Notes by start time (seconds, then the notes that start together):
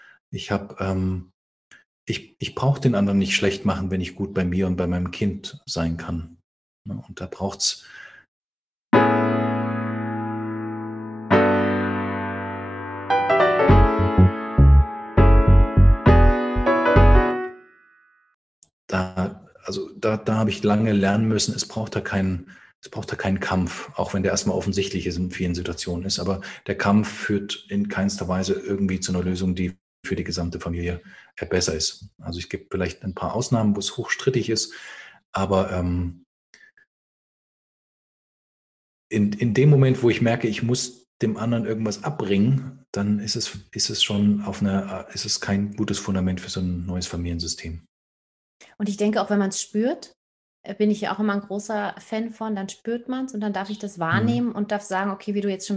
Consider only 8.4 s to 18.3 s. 8.93 A2 B3 C#4 E4 G#4
11.31 G2 B3 D4 F#4 A4
13.10 B4 G5
13.30 G4 E5
13.40 F#4 D5
13.59 C#4 A4
13.68 F#1 A3 C#4 E4 G#4
13.99 F#2
14.18 F#2
14.58 C#2
15.17 F#1 A3 C#4 E4 G#4
15.47 F#1
15.77 F#1
16.06 E1 B3 D4 F#4 G#4
16.56 F#1
16.66 E4 C#5
16.85 D4 B4
16.96 F#1 B3 G#4
17.15 F#4